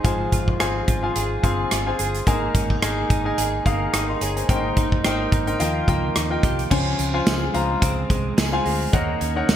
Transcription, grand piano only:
0.04 G#2 F4 G#4 C5 G#5
0.59 F4 G#4 C5 G#5
1.03 F4 G#4 C5 G#5
1.43 F4 G#4 C5 G#5
1.86 F4 G#4 C5 G#5
2.26 G#2 D#4 G#4 A#4 G#5
2.82 D#4 G#4 A#4 G#5
3.25 D#4 G#4 A#4 G#5
3.65 D#4 G#4 A#4 F5
3.93 G5 D#6
4.09 D#5 C6
4.21 C#5 A#5
4.36 C5 G#5
4.48 G#2 C#4 A#4 C5 G5
4.55 D#4
5.04 D#4 A#4 C5 G5
5.32 A#5
5.47 D#4 A#4 C5 G5
5.59 D#3 F4 A#4 D#5 F5 G5
5.87 F4 A#4 D#5 G5
6.16 D#5
6.30 F4 A#4 D#5 G5
6.70 C#3 F4 C5 C#5 G#5
7.13 F4 C5 F5 G#5
7.54 F4 C5 F5 A#5
8.52 F4 C5 F5 G#5
8.93 D#3 D#4 A#4 C#5 F#5
9.36 D#4 A#4 C#5 F#5

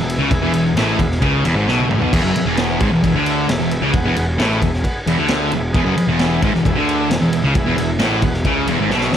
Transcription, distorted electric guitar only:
Already playing: E2
0.19 C#3
0.30 E2
0.42 E2
0.53 E2
0.77 A2
1.00 E2
1.22 C#3
1.45 E2
1.56 G#2
1.67 B2
1.90 A2
2.01 B2
2.13 E2
2.24 F#2
2.36 muted distorted electric guitar stroke
2.46 E2
2.82 G#2
2.92 E2
3.03 E2
3.15 D3
3.48 E2
3.59 E2
3.82 C#3
3.93 E2
4.05 E2
4.17 E2
4.38 A2
4.62 E2
5.07 E2
5.18 D3
5.53 E2
5.75 E2
5.85 F#2
5.97 muted distorted electric guitar stroke
6.09 E2
6.43 G#2
6.54 E2
6.65 E2
6.75 D3
7.10 E2
7.21 E2
7.44 C#3
7.55 E2
7.66 E2
7.77 E2
7.99 A2
8.23 E2
8.45 C#3
8.68 E2
8.80 G#2
8.91 B2

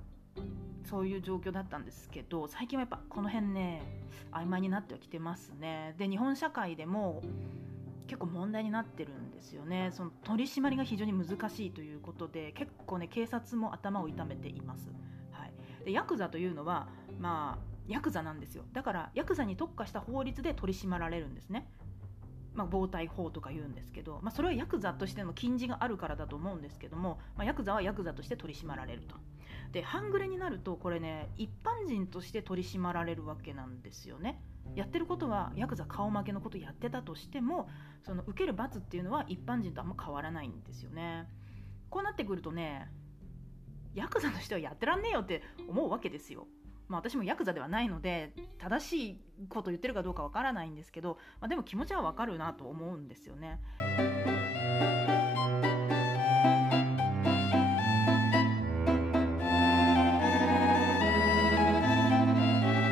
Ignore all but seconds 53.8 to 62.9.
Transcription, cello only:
Already playing: G2
54.52 B2
55.34 B2
56.16 C3
56.97 G2
57.79 A2
58.59 E2
59.41 F2
60.22 F#2
61.03 E2
61.83 A2

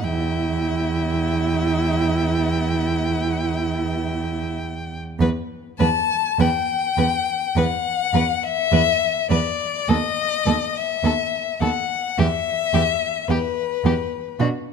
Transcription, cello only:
0.04 E2
5.20 E2
5.80 E2
6.39 E2
6.98 E2
7.56 E2
8.13 E2
8.72 E2
9.30 E2
9.89 D#2
10.46 D#2
11.04 D#2
11.61 D#2
12.19 E2
12.74 E2
13.29 E2
13.85 E2
14.40 B2

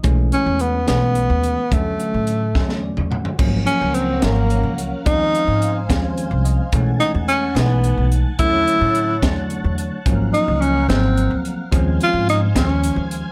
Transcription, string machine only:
3.37 C#4 A#4 F5 F#5
5.06 C5 G#5
6.72 F#5 G#5 A5
8.37 C#5 F#5
10.08 A#4 F5 F#5
11.74 C5 F5 G#5

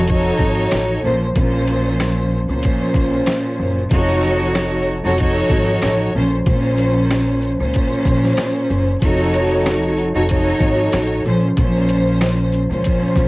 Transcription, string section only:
0.07 F3 D#4 F#4 A4 C#5
1.03 A#2 F3 C#4 C5
1.34 A#2 F3 C#4 C5
2.48 A#2 F3 C#4 C5
3.90 F3 D#4 F#4 A4 C#5
5.03 F3 D#4 F#4 A4 C#5
5.18 F3 D#4 F#4 A4 C#5
6.14 A#2 F3 C#4 C5
6.45 A#2 F3 C#4 C5
7.58 A#2 F3 C#4 C5
9.01 F3 D#4 F#4 A4 C#5
10.14 F3 D#4 F#4 A4 C#5
10.28 F3 D#4 F#4 A4 C#5
11.25 A#2 F3 C#4 C5
11.56 A#2 F3 C#4 C5
12.69 A#2 F3 C#4 C5

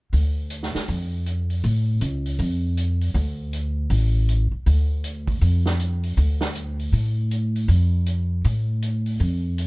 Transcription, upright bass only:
0.13 D2
0.75 muted upright bass stroke
0.89 F2
1.64 A2
2.01 C#2
2.39 F2
3.14 D2
3.90 A1
4.51 muted upright bass stroke
4.66 D2
5.41 F2
6.17 D2
6.93 A2
7.68 F2
8.45 A2
9.20 F2

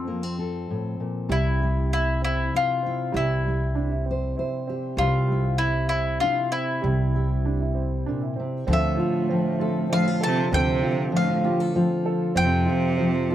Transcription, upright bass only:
Already playing: F2
1.29 C2
3.14 C2
4.97 C2
6.84 C2
8.68 D2
10.53 D2
12.36 F2

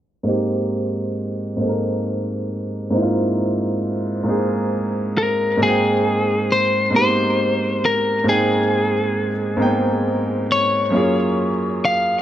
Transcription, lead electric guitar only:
5.18 A#4
5.63 G#4
6.52 C5
6.96 C5
7.85 A#4
8.29 G#4
10.52 C#5
11.85 F5

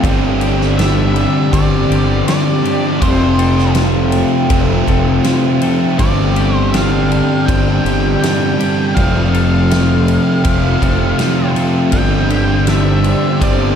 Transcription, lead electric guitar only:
0.78 E5
1.53 D5
2.28 D5
3.02 C5
5.99 D5
6.56 C5
6.72 F5
7.46 G5
8.20 G5
8.94 F5
9.31 F5
11.92 G5
12.68 E5
13.43 D5

